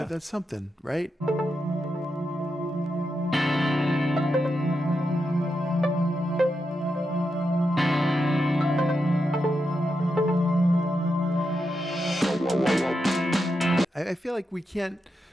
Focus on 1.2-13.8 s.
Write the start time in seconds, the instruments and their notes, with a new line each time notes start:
Already playing: clean electric guitar D3 C4 E4 F4 A4, ambient pad F3 D5 E5 C6
1.28 synth pluck A4
1.39 synth pluck A4
3.33 clean electric guitar D3 C4 E4 F4 A4
4.17 synth pluck F5
4.34 synth pluck C5
4.45 synth pluck C5
5.83 synth pluck D5
6.39 synth pluck C5
7.77 clean electric guitar D3 C4 E4 F4 A4
8.61 synth pluck F5
8.78 synth pluck C5
8.89 synth pluck C5
9.34 synth pluck A4
9.44 synth pluck A4
10.17 synth pluck A4
10.28 synth pluck A4
11.11 reverse cymbal
12.22 wobble bass D2, kick, snare, closed hi-hat
12.40 wobble bass C2
12.50 closed hi-hat
12.66 clean electric guitar C4 E4 F4 A4, snare, closed hi-hat
12.78 kick, closed hi-hat
13.05 snare, closed hi-hat
13.11 closed hi-hat
13.15 closed hi-hat
13.33 kick, snare, closed hi-hat
13.60 clean electric guitar C4 E4 F4 A4, closed hi-hat
13.78 wobble bass C2, snare